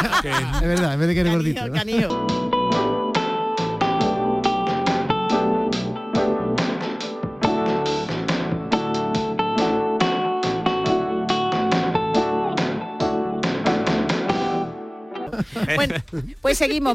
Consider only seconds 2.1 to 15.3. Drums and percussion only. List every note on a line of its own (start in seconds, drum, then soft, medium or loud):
2.29 kick loud
2.29 open hi-hat medium
2.72 snare soft
2.72 open hi-hat medium
3.15 snare loud
3.15 open hi-hat medium
3.57 snare soft
3.57 open hi-hat medium
3.81 snare medium
4.01 kick loud
4.01 open hi-hat medium
4.44 open hi-hat medium
4.67 snare soft
4.86 snare loud
4.86 open hi-hat medium
5.09 kick medium
5.30 open hi-hat medium
5.73 open hi-hat medium
6.15 kick loud
6.15 open hi-hat medium
6.58 snare loud
6.58 open hi-hat medium
6.81 snare soft
7.01 open hi-hat medium
7.23 kick medium
7.43 kick loud
7.43 open hi-hat medium
7.66 snare soft
7.86 open hi-hat medium
8.09 snare soft
8.28 snare loud
8.28 open hi-hat loud
8.52 kick loud
8.72 open hi-hat medium
8.94 closed hi-hat soft
9.15 kick loud
9.15 open hi-hat medium
9.58 snare soft
9.58 open hi-hat medium
10.00 snare loud
10.00 open hi-hat loud
10.43 snare soft
10.43 open hi-hat medium
10.66 snare medium
10.86 kick loud
10.86 open hi-hat medium
11.29 open hi-hat medium
11.52 snare soft
11.72 snare loud
11.72 open hi-hat medium
11.94 kick loud
12.15 open hi-hat medium
12.57 snare loud
12.57 open hi-hat medium
13.00 kick loud
13.00 open hi-hat medium
13.43 snare loud
13.43 open hi-hat medium
13.66 snare loud
13.66 open hi-hat medium
13.87 snare loud
13.87 open hi-hat medium
14.09 snare loud
14.09 open hi-hat medium
14.29 kick loud
14.29 snare loud
14.29 open hi-hat loud